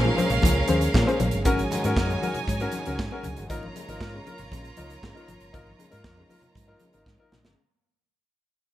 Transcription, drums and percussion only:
0.05 muted conga soft
0.18 closed hi-hat medium
0.18 high conga loud
0.30 closed hi-hat soft
0.30 low conga medium
0.42 kick loud
0.42 closed hi-hat loud
0.42 muted conga soft
0.42 high conga medium
0.68 closed hi-hat medium
0.68 high conga medium
0.81 closed hi-hat soft
0.94 kick loud
0.94 snare loud
0.94 muted conga soft
1.08 closed hi-hat soft
1.20 closed hi-hat medium
1.20 high conga medium
1.20 low conga medium
1.31 closed hi-hat soft
1.45 kick loud
1.45 closed hi-hat medium
1.58 closed hi-hat soft
1.58 high conga medium
1.71 closed hi-hat medium
1.71 high conga medium
1.84 closed hi-hat soft
1.96 kick loud
1.96 snare loud
2.10 closed hi-hat soft
2.23 closed hi-hat medium
2.23 high conga medium
2.34 closed hi-hat soft
2.34 low conga medium
2.48 kick loud
2.48 closed hi-hat medium
2.48 high conga medium
2.60 closed hi-hat soft
2.60 muted conga soft
2.72 closed hi-hat medium
2.72 high conga medium
2.85 closed hi-hat soft
2.98 kick loud
2.98 snare loud
2.98 muted conga soft
3.11 muted conga soft
3.23 closed hi-hat medium
3.23 high conga medium
3.23 low conga medium
3.37 closed hi-hat soft
3.50 kick loud
3.50 closed hi-hat medium
3.63 muted conga soft
3.63 high conga medium
3.76 closed hi-hat medium
3.76 high conga medium
3.89 closed hi-hat soft
4.00 kick loud
4.00 snare loud
4.00 muted conga soft
4.13 muted conga soft
4.27 closed hi-hat medium
4.27 high conga medium
4.38 closed hi-hat soft
4.38 low conga medium
4.52 kick loud
4.52 closed hi-hat medium
4.52 high conga medium
4.64 closed hi-hat soft
4.64 muted conga soft
4.77 closed hi-hat medium
4.77 high conga medium
4.90 closed hi-hat medium
5.03 kick loud
5.03 snare loud
5.15 closed hi-hat soft
5.15 muted conga soft
5.28 closed hi-hat medium
5.28 high conga medium
5.28 low conga medium
5.40 closed hi-hat soft
5.54 kick loud
5.54 closed hi-hat medium
5.54 muted conga soft
5.54 low conga medium
5.67 muted conga soft
5.67 high conga medium
5.79 closed hi-hat medium
5.79 high conga medium
5.92 closed hi-hat soft
6.04 kick loud
6.04 snare loud
6.04 muted conga soft
6.17 muted conga soft
6.30 open hi-hat medium
6.30 high conga medium
6.42 closed hi-hat soft
6.42 low conga medium
6.55 kick loud
6.55 closed hi-hat medium
6.55 muted conga soft
6.55 high conga medium
6.68 muted conga soft
6.79 closed hi-hat medium
6.79 high conga medium
6.93 closed hi-hat soft
7.06 kick loud
7.06 snare medium
7.18 muted conga soft
7.32 snare medium
7.32 high conga medium
7.32 low conga medium
7.45 snare loud

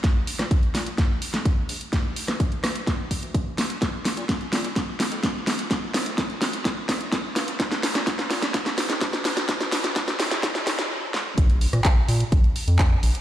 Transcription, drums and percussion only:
0.04 kick loud
0.04 snare medium
0.04 closed hi-hat medium
0.27 open hi-hat loud
0.39 cross-stick medium
0.39 snare medium
0.39 closed hi-hat soft
0.51 kick loud
0.51 closed hi-hat medium
0.63 closed hi-hat soft
0.75 snare medium
0.75 open hi-hat loud
0.86 closed hi-hat soft
0.98 kick loud
0.98 snare medium
0.98 closed hi-hat medium
1.22 open hi-hat loud
1.34 snare medium
1.34 closed hi-hat medium
1.45 kick loud
1.45 closed hi-hat medium
1.69 open hi-hat loud
1.81 closed hi-hat medium
1.93 kick loud
1.93 snare medium
1.93 closed hi-hat medium
2.16 open hi-hat loud
2.28 cross-stick medium
2.28 snare medium
2.28 closed hi-hat soft
2.40 kick loud
2.40 closed hi-hat medium
2.52 closed hi-hat soft
2.64 cross-stick medium
2.64 snare medium
2.64 open hi-hat loud
2.75 closed hi-hat soft
2.87 kick loud
2.87 snare medium
2.87 closed hi-hat medium
3.11 kick medium
3.11 open hi-hat loud
3.23 closed hi-hat soft
3.34 kick loud
3.34 closed hi-hat medium
3.58 snare medium
3.58 open hi-hat loud
3.70 closed hi-hat soft
3.82 kick loud
3.82 snare medium
3.82 closed hi-hat medium
4.05 snare medium
4.05 open hi-hat loud
4.17 closed hi-hat medium
4.29 kick loud
4.29 snare medium
4.29 closed hi-hat medium
4.41 closed hi-hat soft
4.53 snare medium
4.53 open hi-hat loud
4.64 closed hi-hat soft
4.76 kick loud
4.76 snare medium
4.76 closed hi-hat medium
5.00 snare medium
5.00 open hi-hat loud
5.12 closed hi-hat soft
5.23 kick loud
5.23 snare medium
5.23 closed hi-hat medium
5.47 snare medium
5.47 open hi-hat loud
5.59 closed hi-hat medium
5.71 kick loud
5.71 snare medium
5.71 closed hi-hat medium
5.94 snare medium
5.94 open hi-hat loud
6.06 closed hi-hat medium
6.18 kick loud
6.18 snare medium
6.18 closed hi-hat medium
6.30 closed hi-hat soft
6.42 snare medium
6.42 open hi-hat loud
6.53 closed hi-hat medium
6.65 kick loud
6.65 snare medium
6.65 closed hi-hat medium
6.89 kick medium
6.89 snare medium
6.89 open hi-hat loud
7.01 closed hi-hat medium
7.12 kick loud
7.12 snare medium
7.12 closed hi-hat medium
7.36 snare medium
7.36 open hi-hat loud
7.48 closed hi-hat medium
7.60 kick loud
7.60 snare medium
7.60 closed hi-hat medium
7.71 snare medium
7.83 snare loud
7.83 open hi-hat loud
7.95 snare medium
7.95 closed hi-hat medium
8.07 kick loud
8.07 snare medium
8.07 closed hi-hat medium
8.19 snare medium
8.19 closed hi-hat soft
8.30 snare loud
8.30 open hi-hat loud
8.42 snare medium
8.42 closed hi-hat medium
8.54 kick loud
8.54 snare loud
8.54 closed hi-hat medium
8.66 snare medium
8.78 snare loud
8.78 open hi-hat loud
8.90 snare medium
8.90 closed hi-hat medium
9.01 kick loud
9.01 snare loud
9.01 closed hi-hat medium
9.13 snare medium
9.25 snare loud
9.25 open hi-hat loud
9.37 snare medium
9.37 closed hi-hat medium
9.49 kick loud
9.49 snare loud
9.49 closed hi-hat medium
9.61 snare medium
9.61 closed hi-hat soft
9.72 snare loud
9.72 open hi-hat loud
9.84 snare medium
9.84 closed hi-hat medium
9.96 kick loud
9.96 snare loud
9.96 closed hi-hat medium
10.08 snare medium
10.08 closed hi-hat soft
10.20 snare loud
10.20 open hi-hat loud
10.31 snare medium
10.31 closed hi-hat medium
10.43 kick loud
10.43 snare loud
10.43 closed hi-hat medium
10.55 snare medium
10.55 closed hi-hat soft
10.67 kick medium
10.67 snare loud
10.67 open hi-hat loud
10.79 snare medium
10.79 closed hi-hat medium
11.14 snare loud
11.38 kick loud
11.38 closed hi-hat medium
11.49 closed hi-hat soft
11.61 open hi-hat loud
11.73 cross-stick medium
11.73 closed hi-hat medium
11.85 kick loud
11.85 clap loud
11.85 closed hi-hat medium
12.09 open hi-hat loud
12.20 closed hi-hat medium
12.32 kick loud
12.32 closed hi-hat medium
12.44 closed hi-hat soft
12.56 open hi-hat loud
12.68 closed hi-hat medium
12.79 kick loud
12.79 clap loud
12.79 closed hi-hat medium
13.03 open hi-hat loud
13.15 closed hi-hat medium

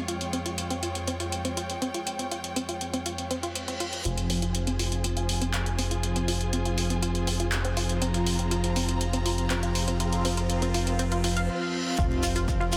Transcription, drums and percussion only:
0.08 closed hi-hat medium
0.21 closed hi-hat soft
0.33 closed hi-hat medium
0.46 closed hi-hat soft
0.58 closed hi-hat medium
0.70 closed hi-hat soft
0.83 closed hi-hat medium
0.95 closed hi-hat soft
1.08 closed hi-hat medium
1.20 closed hi-hat soft
1.32 closed hi-hat medium
1.45 closed hi-hat soft
1.57 closed hi-hat medium
1.70 closed hi-hat soft
1.82 closed hi-hat medium
1.94 closed hi-hat soft
2.07 closed hi-hat medium
2.19 closed hi-hat soft
2.31 closed hi-hat medium
2.44 closed hi-hat soft
2.56 closed hi-hat medium
2.69 closed hi-hat soft
2.81 closed hi-hat medium
2.94 closed hi-hat soft
3.06 closed hi-hat medium
3.18 closed hi-hat soft
3.31 closed hi-hat medium
3.43 closed hi-hat soft
3.55 closed hi-hat medium
3.68 closed hi-hat soft
3.80 closed hi-hat medium
3.93 closed hi-hat soft
4.05 closed hi-hat medium
4.18 closed hi-hat soft
4.30 open hi-hat loud
4.42 closed hi-hat soft
4.55 closed hi-hat medium
4.67 closed hi-hat soft
4.79 open hi-hat medium
4.92 closed hi-hat soft
5.04 closed hi-hat medium
5.17 closed hi-hat soft
5.29 open hi-hat loud
5.42 closed hi-hat soft
5.54 clap loud
5.54 closed hi-hat medium
5.66 closed hi-hat soft
5.79 open hi-hat medium
5.91 closed hi-hat soft
6.03 closed hi-hat medium
6.16 closed hi-hat soft
6.28 open hi-hat loud
6.41 closed hi-hat soft
6.53 closed hi-hat medium
6.65 closed hi-hat soft
6.78 open hi-hat medium
6.90 closed hi-hat soft
7.03 closed hi-hat medium
7.15 closed hi-hat soft
7.27 open hi-hat loud
7.40 closed hi-hat soft
7.52 clap loud
7.52 closed hi-hat medium
7.65 closed hi-hat soft
7.77 open hi-hat medium
7.89 closed hi-hat soft
8.02 closed hi-hat medium
8.14 closed hi-hat soft
8.26 open hi-hat loud
8.39 closed hi-hat soft
8.51 closed hi-hat medium
8.64 closed hi-hat soft
8.76 open hi-hat loud
8.89 closed hi-hat soft
9.01 closed hi-hat medium
9.13 closed hi-hat soft
9.26 open hi-hat loud
9.38 closed hi-hat soft
9.50 clap loud
9.50 closed hi-hat medium
9.63 closed hi-hat soft
9.75 open hi-hat loud
9.88 closed hi-hat soft
10.00 closed hi-hat medium
10.13 closed hi-hat soft
10.25 open hi-hat loud
10.37 closed hi-hat soft
10.50 closed hi-hat medium
10.62 closed hi-hat soft
10.74 open hi-hat medium
10.87 closed hi-hat soft
10.99 closed hi-hat medium
11.12 closed hi-hat soft
11.24 open hi-hat loud
11.37 closed hi-hat soft
11.98 kick loud
11.98 closed hi-hat medium
11.98 shekere soft
12.11 closed hi-hat soft
12.23 open hi-hat loud
12.23 shekere loud
12.35 closed hi-hat soft
12.35 shekere soft
12.48 kick loud
12.48 closed hi-hat medium
12.48 shekere medium
12.61 closed hi-hat soft
12.72 open hi-hat loud
12.72 shekere loud

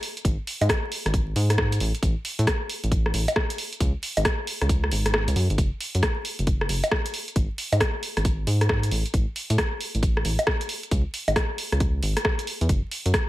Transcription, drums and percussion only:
0.03 open hi-hat medium
0.17 closed hi-hat soft
0.25 kick loud
0.25 closed hi-hat medium
0.47 open hi-hat loud
0.61 closed hi-hat medium
0.61 high bongo medium
0.69 kick loud
0.69 cross-stick loud
0.69 closed hi-hat medium
0.92 open hi-hat medium
1.06 cross-stick medium
1.06 closed hi-hat soft
1.14 kick loud
1.14 closed hi-hat medium
1.36 open hi-hat loud
1.50 cross-stick medium
1.50 closed hi-hat medium
1.58 kick loud
1.58 cross-stick loud
1.72 closed hi-hat medium
1.80 open hi-hat medium
1.95 closed hi-hat soft
2.03 kick loud
2.03 closed hi-hat medium
2.25 open hi-hat loud
2.39 closed hi-hat medium
2.47 kick loud
2.47 cross-stick loud
2.47 closed hi-hat medium
2.69 open hi-hat medium
2.84 closed hi-hat soft
2.92 kick loud
2.92 closed hi-hat medium
3.06 cross-stick medium
3.14 open hi-hat loud
3.28 closed hi-hat medium
3.28 high bongo medium
3.36 kick loud
3.36 cross-stick loud
3.50 closed hi-hat medium
3.58 open hi-hat medium
3.73 closed hi-hat soft
3.80 kick loud
3.80 closed hi-hat medium
4.03 open hi-hat loud
4.17 closed hi-hat medium
4.17 high bongo medium
4.25 kick loud
4.25 cross-stick loud
4.25 closed hi-hat medium
4.47 open hi-hat medium
4.61 cross-stick medium
4.61 closed hi-hat soft
4.69 kick loud
4.69 closed hi-hat medium
4.84 cross-stick medium
4.92 open hi-hat loud
5.06 cross-stick medium
5.06 closed hi-hat medium
5.14 cross-stick loud
5.28 closed hi-hat medium
5.36 open hi-hat medium
5.50 closed hi-hat soft
5.58 kick loud
5.58 closed hi-hat medium
5.81 open hi-hat loud
5.95 closed hi-hat medium
6.03 kick loud
6.03 cross-stick loud
6.03 closed hi-hat medium
6.25 open hi-hat medium
6.39 closed hi-hat soft
6.47 kick loud
6.47 closed hi-hat medium
6.61 cross-stick medium
6.69 open hi-hat loud
6.84 closed hi-hat medium
6.84 high bongo medium
6.91 kick loud
6.91 cross-stick loud
7.06 closed hi-hat medium
7.14 open hi-hat medium
7.28 closed hi-hat soft
7.36 kick loud
7.36 closed hi-hat medium
7.58 open hi-hat loud
7.72 closed hi-hat medium
7.72 high bongo medium
7.80 kick loud
7.80 cross-stick loud
7.80 closed hi-hat medium
8.03 open hi-hat medium
8.17 cross-stick medium
8.17 closed hi-hat soft
8.25 kick loud
8.25 closed hi-hat medium
8.47 open hi-hat loud
8.61 cross-stick medium
8.61 closed hi-hat medium
8.69 kick loud
8.69 cross-stick loud
8.83 closed hi-hat medium
8.91 open hi-hat medium
9.06 closed hi-hat soft
9.14 kick loud
9.14 closed hi-hat medium
9.36 open hi-hat loud
9.50 closed hi-hat medium
9.58 kick loud
9.58 cross-stick loud
9.58 closed hi-hat medium
9.81 open hi-hat medium
9.95 closed hi-hat soft
10.03 kick loud
10.03 closed hi-hat medium
10.17 cross-stick medium
10.25 open hi-hat loud
10.39 closed hi-hat medium
10.39 high bongo medium
10.47 kick loud
10.47 cross-stick loud
10.61 closed hi-hat medium
10.69 open hi-hat medium
10.83 closed hi-hat soft
10.91 kick loud
10.91 closed hi-hat medium
11.14 open hi-hat loud
11.28 closed hi-hat medium
11.28 high bongo medium
11.36 kick loud
11.36 cross-stick loud
11.36 closed hi-hat medium
11.58 open hi-hat medium
11.72 cross-stick medium
11.72 closed hi-hat soft
11.80 kick loud
11.80 closed hi-hat medium
12.03 open hi-hat loud
12.17 cross-stick medium
12.17 closed hi-hat medium
12.25 kick loud
12.25 cross-stick loud
12.39 closed hi-hat medium
12.47 open hi-hat medium
12.61 closed hi-hat soft
12.69 kick loud
12.69 closed hi-hat medium
12.91 open hi-hat medium
13.06 closed hi-hat medium
13.14 kick loud
13.14 cross-stick loud
13.14 closed hi-hat medium

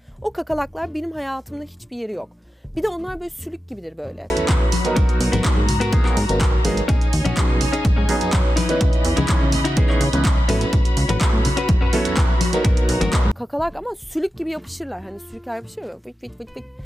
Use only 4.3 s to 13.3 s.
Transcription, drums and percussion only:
4.37 closed hi-hat medium
4.37 tambourine medium
4.48 kick loud
4.48 clap loud
4.48 closed hi-hat medium
4.48 tambourine medium
4.60 tambourine soft
4.72 open hi-hat loud
4.72 high conga medium
4.85 closed hi-hat medium
4.85 tambourine medium
4.96 kick loud
4.96 closed hi-hat medium
4.96 tambourine medium
5.09 closed hi-hat soft
5.09 tambourine soft
5.21 open hi-hat loud
5.33 closed hi-hat soft
5.33 tambourine medium
5.33 high conga medium
5.44 kick loud
5.44 clap loud
5.44 closed hi-hat medium
5.58 tambourine soft
5.69 open hi-hat loud
5.69 low conga medium
5.81 closed hi-hat soft
5.81 tambourine medium
5.93 kick loud
5.93 closed hi-hat medium
5.93 tambourine medium
5.93 high conga medium
6.05 clap soft
6.05 tambourine soft
6.17 open hi-hat loud
6.29 closed hi-hat soft
6.29 tambourine medium
6.41 kick loud
6.41 clap loud
6.41 closed hi-hat medium
6.53 tambourine soft
6.65 open hi-hat loud
6.65 high conga medium
6.77 closed hi-hat soft
6.77 tambourine medium
6.89 kick loud
6.89 closed hi-hat medium
6.89 tambourine medium
7.01 closed hi-hat soft
7.01 tambourine soft
7.13 open hi-hat loud
7.25 closed hi-hat soft
7.25 tambourine medium
7.25 high conga medium
7.37 kick loud
7.37 clap loud
7.37 closed hi-hat medium
7.37 tambourine medium
7.49 tambourine soft
7.61 open hi-hat loud
7.61 low conga medium
7.73 closed hi-hat soft
7.73 tambourine medium
7.85 kick loud
7.85 closed hi-hat medium
7.85 tambourine medium
7.85 high conga medium
7.98 tambourine soft
8.09 open hi-hat loud
8.21 closed hi-hat medium
8.21 tambourine medium
8.33 kick loud
8.33 clap loud
8.33 closed hi-hat medium
8.46 tambourine soft
8.57 open hi-hat loud
8.57 high conga medium
8.69 closed hi-hat soft
8.69 tambourine medium
8.81 kick loud
8.81 closed hi-hat medium
8.81 tambourine medium
8.93 closed hi-hat soft
8.93 tambourine soft
9.05 open hi-hat loud
9.17 closed hi-hat soft
9.17 tambourine medium
9.17 high conga medium
9.28 kick loud
9.28 clap loud
9.28 closed hi-hat medium
9.28 tambourine medium
9.41 tambourine soft
9.52 open hi-hat loud
9.52 low conga medium
9.65 closed hi-hat soft
9.65 tambourine medium
9.77 kick loud
9.77 closed hi-hat medium
9.77 tambourine medium
9.77 high conga medium
9.89 clap soft
9.89 tambourine soft
10.01 open hi-hat loud
10.13 closed hi-hat soft
10.13 tambourine medium
10.25 kick loud
10.25 clap loud
10.25 closed hi-hat medium
10.25 tambourine medium
10.38 tambourine soft
10.49 open hi-hat loud
10.49 high conga medium
10.61 closed hi-hat soft
10.61 tambourine medium
10.73 kick loud
10.73 closed hi-hat medium
10.73 tambourine medium
10.85 closed hi-hat soft
10.85 tambourine soft
10.97 open hi-hat loud
11.09 closed hi-hat medium
11.09 tambourine medium
11.09 high conga medium
11.21 kick loud
11.21 clap loud
11.21 closed hi-hat medium
11.21 tambourine medium
11.33 tambourine soft
11.45 open hi-hat loud
11.45 low conga loud
11.57 closed hi-hat medium
11.57 tambourine medium
11.68 kick loud
11.68 closed hi-hat medium
11.68 tambourine medium
11.68 high conga medium
11.82 tambourine soft
11.93 open hi-hat loud
12.05 closed hi-hat medium
12.05 tambourine medium
12.17 kick loud
12.17 clap loud
12.17 closed hi-hat medium
12.17 tambourine medium
12.30 tambourine soft
12.41 open hi-hat loud
12.41 high conga medium
12.53 closed hi-hat medium
12.53 tambourine medium
12.65 kick loud
12.65 closed hi-hat medium
12.65 tambourine medium
12.77 closed hi-hat soft
12.77 tambourine soft
12.89 open hi-hat loud
13.01 closed hi-hat medium
13.01 tambourine medium
13.01 high conga loud
13.13 kick loud
13.13 clap loud
13.13 closed hi-hat medium
13.26 tambourine soft

